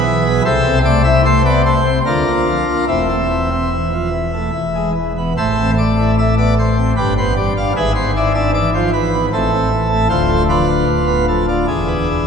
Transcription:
pipe organ
Already playing: B1 B2 E4 G#4 B4
0.06 E3
0.27 B3
0.45 C2 C3 A4 C5 E5
0.65 C4
0.85 A3 D5
1.04 E4 E5
1.25 A3 C5
1.45 B3 D5
1.65 A3 C5
1.86 C4
2.06 D2 D3 D4 F4 A#4
2.27 A#3
2.47 F3
2.67 A#3
2.88 E1 E2 A3 C4 E4
3.09 A3
3.30 E3
3.51 C4
3.72 E3
3.93 F3
4.13 E3
4.34 A3
4.55 E1 E2
4.75 G#3
4.95 E3
5.18 B3
5.37 A1 A2 A4 C5 E5
5.58 C4
5.78 A3 D5
5.99 E4
6.18 A3 E5
6.38 B3 D5
6.59 A3 C5
6.77 C4
6.97 G1 G2 D4 G4 B4
7.18 B3 C5
7.37 G3 D5
7.57 D4 F5
7.77 G#1 G#2 G#4 B4 E5
7.95 B3 C5
8.17 E4 D5
8.34 D4 E5
8.54 E3 D5
8.75 F3 C5
8.93 E3 B4
9.13 B3
9.33 A1 A2 C4 E4 A4
9.52 C4
9.70 E3
9.91 A3
10.09 D1 D2 F4 A4 C5
10.29 A3
10.49 F3 D4 F4 B4
10.68 D4
10.87 D1 D2
11.07 B3
11.27 F3 A4
11.48 D4 F4
11.67 E1 E2 D4 E4 G#4
11.88 B3
12.10 E3

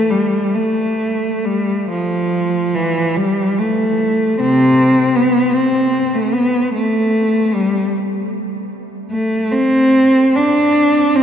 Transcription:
cello
0.10 G3
0.55 A3
1.45 G3
1.90 F3
2.75 E3
3.16 G3
3.58 A3
4.40 C3 C4
5.16 B3
5.54 C4
6.15 A3
6.34 B3
6.74 A3
7.54 G3
9.12 A3
9.52 C4
10.35 D4
11.16 C4

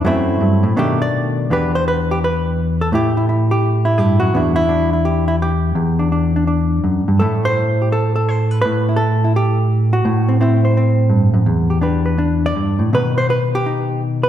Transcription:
hollow-body jazz guitar
0.04 F#2 F#3 A3 C4 E4
0.41 G2
0.63 A2
0.77 B2 D#3 A3 D4 G4
1.02 D5
1.50 E2 B3 D4 G4 B4
1.75 C5
1.88 B4
2.11 G4
2.24 B4
2.81 A4
2.92 A2 A3 E4 G4
3.17 E4
3.29 E4
3.51 G4
3.85 E4
3.98 G2 G4
4.20 F#2 F#4
4.34 E2 B3 D4 E4
4.56 E4
4.69 D4
4.93 E4
5.05 G4
5.28 E4
5.42 G4
5.75 E2
5.99 D4
6.12 D4
6.36 D4
6.47 D4
6.84 F#2
7.08 G2
7.20 A2 A3 E4 A4
7.45 C5
7.82 G4
7.92 A4
8.16 A4
8.29 C5
8.51 B4
8.62 A2 B4
8.89 E4
8.96 A4
9.24 E4
9.36 G4
9.93 F#4
10.05 A2
10.29 C4
10.41 C4 E4 C5
10.65 C5
10.77 C4
11.10 G2
11.34 F#2
11.46 E2
11.70 G4
11.81 D4 G4 B4
12.06 B4
12.18 D4
12.46 D5
12.56 G2
12.79 A2
12.93 B2 D#3 D#4 B4
13.18 C5
13.30 B4
13.55 G4
13.66 D#4
14.23 B4

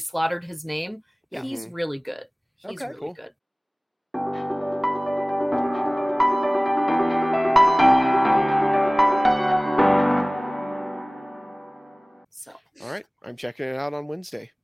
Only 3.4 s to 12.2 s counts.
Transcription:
grand piano
4.14 G1 G5
4.26 G4
4.38 G5
4.50 D4 G4
4.61 D5
4.72 G4
4.84 B5
4.95 G4
5.06 D5
5.17 G4
5.29 G5
5.40 D4 G4
5.52 B1 G5
5.64 G4
5.75 G5
5.86 D4 G4
5.97 D5
6.09 G4
6.20 B5
6.32 G4
6.43 D5
6.55 G4
6.66 G5
6.77 D4 G4
6.88 E2 G5
6.99 G4
7.11 G5
7.22 G4
7.33 E5
7.45 G4
7.56 B5
7.67 G4
7.79 C2 G5
7.91 G4
8.02 G5
8.13 G4
8.25 D2 G5
8.37 G4
8.49 G5
8.61 D4 G4
8.73 D5
8.86 G4
8.99 B5
9.12 G4
9.25 D2 F#5
9.38 F#4
9.51 F#5
9.65 D4 F#4
9.78 G1 D2 G3 B3 D4 G4

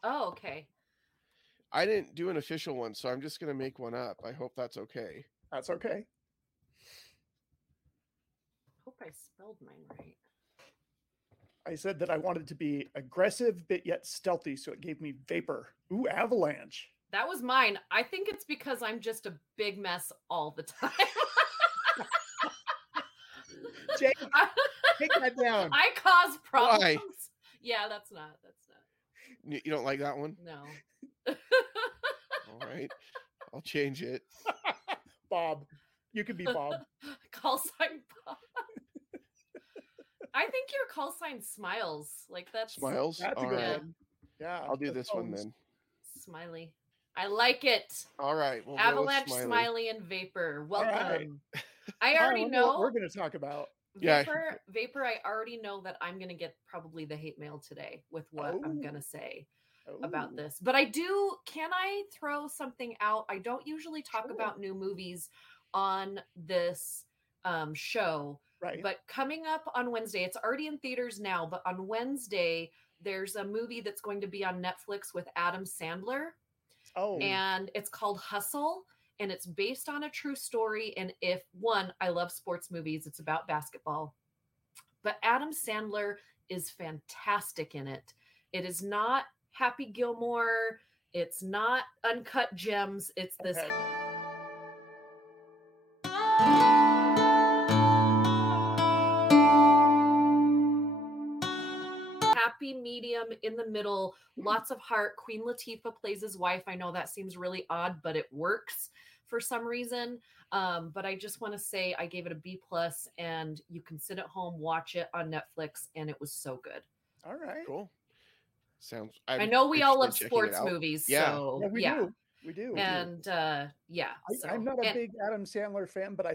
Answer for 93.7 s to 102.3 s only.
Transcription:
guzheng
Already playing: E3 E4 F#4 A4 D5
96.04 A4
96.39 A3 B3
96.46 D4
96.50 E4 F#4
96.56 A4 B4
97.16 A4
97.68 A2 A4
98.24 F#4
98.56 E4
98.78 E4
99.30 D4
101.42 F#4
102.22 A4

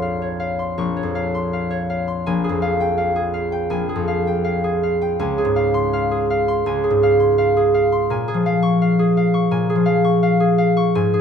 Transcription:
harp
Already playing: A#1 F2 C5 C#5 C6 C#6
0.02 F5
0.22 C#5
0.40 F5
0.59 C6
0.78 A#1 C#6
0.97 C#5
1.03 F2
1.15 F5
1.34 C6
1.53 F5
1.71 C#5
1.90 F5
2.08 C6
2.26 A#1 G#5
2.44 G#4
2.49 F2
2.62 F5
2.80 G5
2.98 F5
3.16 G#4
3.34 F5
3.52 G5
3.70 A#1 G#5
3.89 G#4
3.96 F2
4.08 F5
4.27 G5
4.44 F5
4.64 G#4
4.83 F5
5.02 G5
5.19 C#2 G#5
5.38 G#4
5.45 G#2
5.56 F5
5.74 C6
5.93 F5
6.11 G#4
6.30 F5
6.48 C6
6.66 C#2 G#5
6.84 G#4
6.90 G#2
7.03 F5
7.20 C6
7.38 F5
7.57 G#4
7.74 F5
7.92 C6
8.10 A#2 G#5
8.28 G#4
8.34 F3
8.46 F5
8.63 C#6
8.82 F5
8.99 G#4
9.17 F5
9.34 C#6
9.51 A#2 G#5
9.70 G#4
9.75 F3
9.86 F5
10.04 C#6
10.23 F5
10.40 G#4
10.58 F5
10.77 C#6
10.95 G#2 G#5
11.14 G#4

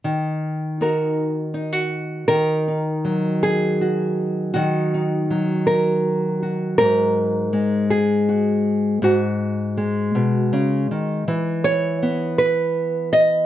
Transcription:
nylon-string guitar
0.04 D#3
0.81 D#4 F#4 A#4
1.54 D#4
1.73 F#4
2.28 D#3 A#4
2.68 D#4
3.05 F#3
3.43 G#4
3.81 F#4
4.54 D#3 F#4
4.94 D#4
5.30 F#3
5.67 A#4
6.42 F#4
6.78 G#2 A#4
7.53 G#3
7.90 G#4
8.29 F#4
9.02 G#2 F#4
9.77 G#3
10.15 B2
10.53 C#3
10.91 D#3
11.28 E3
11.64 C#5
12.02 B3
12.38 B4
13.13 D#5

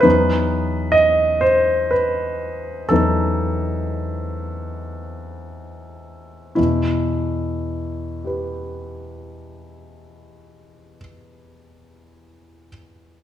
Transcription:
grand piano
0.00 E2 F#3 B3 D#4 B4
0.92 D#5
1.41 C5
1.91 B4
2.89 E2 F#3 B3 D#4 A4
6.55 E2 B2 E4
8.24 G4 B4

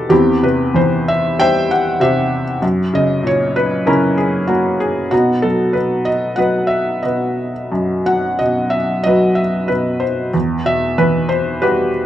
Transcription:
felt piano
Already playing: B2 E3 G3 E4 G4 A4 B4 C5
0.09 E2 C4 E4 G4
0.43 C3 B4
0.74 E3 C5
1.08 E5
1.39 G3 C5 E5 G5
1.71 F#5
2.00 C3 G4 C5 E5
2.62 F#2
2.93 C#3 D#5
3.23 A#2 C#5
3.56 B4
3.86 C#3 C#4 E4 A#4
4.18 G#4
4.47 A#3 F#4
4.80 G#4
5.11 B2 B3 D#4 F#4
5.42 F#3 A4
5.73 B2 B4
6.05 D#5
6.36 F#3 B4 D#5 F#5
6.67 E5
7.03 B2 F#4 B4 D#5
7.72 F#2
8.06 F#3 F#5
8.39 B2 D#5
8.70 E5
9.04 F#3 F#4 B4 D#5
9.35 E5
9.68 B2 B4
10.00 C5
10.34 E2
10.65 B2 E5
10.98 E3 B4
11.29 C5
11.62 G3 F#4 G4 B4

